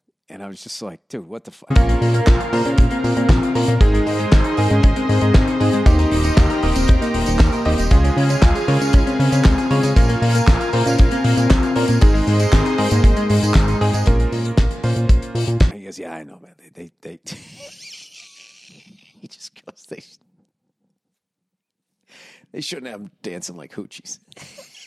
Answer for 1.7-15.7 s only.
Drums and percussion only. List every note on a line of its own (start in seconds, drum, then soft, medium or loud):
1.76 kick loud
1.76 closed hi-hat loud
1.89 closed hi-hat medium
2.02 open hi-hat medium
2.14 closed hi-hat medium
2.27 kick loud
2.27 snare loud
2.27 clap medium
2.27 closed hi-hat medium
2.40 closed hi-hat medium
2.53 open hi-hat loud
2.65 closed hi-hat medium
2.78 kick loud
2.78 closed hi-hat loud
2.91 closed hi-hat medium
3.04 open hi-hat loud
3.17 closed hi-hat medium
3.29 kick loud
3.29 snare loud
3.29 clap medium
3.29 closed hi-hat medium
3.43 closed hi-hat medium
3.55 open hi-hat loud
3.68 closed hi-hat medium
3.81 kick loud
3.81 closed hi-hat medium
3.95 closed hi-hat medium
4.07 open hi-hat medium
4.20 closed hi-hat medium
4.32 kick loud
4.32 snare loud
4.32 clap medium
4.32 closed hi-hat medium
4.44 closed hi-hat medium
4.57 open hi-hat medium
4.70 closed hi-hat soft
4.83 kick loud
4.83 closed hi-hat medium
4.96 closed hi-hat medium
5.09 open hi-hat loud
5.21 closed hi-hat medium
5.34 kick loud
5.34 snare loud
5.34 clap medium
5.34 closed hi-hat medium
5.48 closed hi-hat medium
5.61 open hi-hat loud
5.73 closed hi-hat soft
5.86 kick loud
5.86 closed hi-hat loud
5.86 tambourine medium
5.99 closed hi-hat soft
5.99 tambourine soft
6.11 open hi-hat loud
6.24 closed hi-hat soft
6.24 tambourine medium
6.37 kick loud
6.37 snare loud
6.37 clap medium
6.37 closed hi-hat medium
6.37 tambourine medium
6.50 closed hi-hat medium
6.50 tambourine soft
6.63 open hi-hat loud
6.75 closed hi-hat medium
6.75 tambourine medium
6.88 kick loud
6.88 closed hi-hat medium
7.02 closed hi-hat medium
7.02 tambourine soft
7.14 open hi-hat loud
7.26 closed hi-hat medium
7.26 tambourine medium
7.39 kick loud
7.39 snare loud
7.39 clap medium
7.39 closed hi-hat loud
7.39 tambourine medium
7.52 closed hi-hat medium
7.52 tambourine soft
7.65 open hi-hat loud
7.78 closed hi-hat medium
7.78 tambourine medium
7.91 kick loud
7.91 closed hi-hat loud
7.91 tambourine medium
8.04 closed hi-hat medium
8.04 tambourine soft
8.18 open hi-hat loud
8.29 closed hi-hat medium
8.29 tambourine medium
8.42 kick loud
8.42 snare loud
8.42 clap medium
8.42 closed hi-hat loud
8.42 tambourine soft
8.55 closed hi-hat medium
8.55 tambourine soft
8.68 open hi-hat loud
8.81 closed hi-hat medium
8.81 tambourine medium
8.93 kick loud
8.93 closed hi-hat loud
8.93 tambourine soft
9.07 closed hi-hat medium
9.07 tambourine soft
9.20 open hi-hat loud
9.32 closed hi-hat medium
9.32 tambourine medium
9.44 kick loud
9.44 snare loud
9.44 clap medium
9.44 closed hi-hat loud
9.44 tambourine medium
9.58 closed hi-hat medium
9.58 tambourine soft
9.71 open hi-hat loud
9.83 closed hi-hat medium
9.83 tambourine medium
9.96 kick loud
9.96 closed hi-hat loud
9.96 tambourine soft
10.09 closed hi-hat medium
10.09 tambourine soft
10.22 open hi-hat loud
10.35 closed hi-hat medium
10.35 tambourine medium
10.48 kick loud
10.48 snare loud
10.48 clap medium
10.48 closed hi-hat loud
10.61 closed hi-hat medium
10.61 tambourine soft
10.73 open hi-hat loud
10.85 closed hi-hat medium
10.85 tambourine medium
10.98 kick loud
10.98 closed hi-hat loud
10.98 tambourine medium
11.11 closed hi-hat medium
11.11 tambourine soft
11.24 open hi-hat loud
11.37 closed hi-hat medium
11.37 tambourine medium
11.50 kick loud
11.50 snare loud
11.50 clap medium
11.50 closed hi-hat loud
11.50 tambourine soft
11.63 closed hi-hat medium
11.63 tambourine soft
11.76 open hi-hat loud
11.88 closed hi-hat medium
11.88 tambourine medium
12.01 kick loud
12.01 closed hi-hat loud
12.01 tambourine soft
12.15 open hi-hat medium
12.15 tambourine soft
12.27 open hi-hat loud
12.39 closed hi-hat medium
12.39 tambourine medium
12.53 kick loud
12.53 snare loud
12.53 clap medium
12.53 closed hi-hat loud
12.53 tambourine soft
12.65 closed hi-hat medium
12.65 tambourine soft
12.78 open hi-hat loud
12.91 closed hi-hat medium
12.91 tambourine medium
13.04 kick loud
13.04 closed hi-hat loud
13.04 tambourine medium
13.16 closed hi-hat medium
13.16 tambourine soft
13.30 open hi-hat loud
13.43 closed hi-hat medium
13.43 tambourine medium
13.54 kick loud
13.54 snare loud
13.54 clap loud
13.54 closed hi-hat loud
13.68 closed hi-hat medium
13.68 tambourine soft
13.81 open hi-hat loud
13.93 closed hi-hat medium
13.93 tambourine medium
14.06 kick loud
14.06 closed hi-hat medium
14.20 closed hi-hat medium
14.32 open hi-hat medium
14.45 closed hi-hat medium
14.57 kick loud
14.57 snare loud
14.57 closed hi-hat medium
14.71 closed hi-hat medium
14.83 open hi-hat loud
14.96 closed hi-hat medium
15.09 kick loud
15.09 closed hi-hat loud
15.22 closed hi-hat medium
15.35 open hi-hat loud
15.48 closed hi-hat medium
15.60 kick loud
15.60 snare loud
15.60 closed hi-hat medium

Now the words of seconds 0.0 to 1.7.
and I was just like, dude, what the fuck?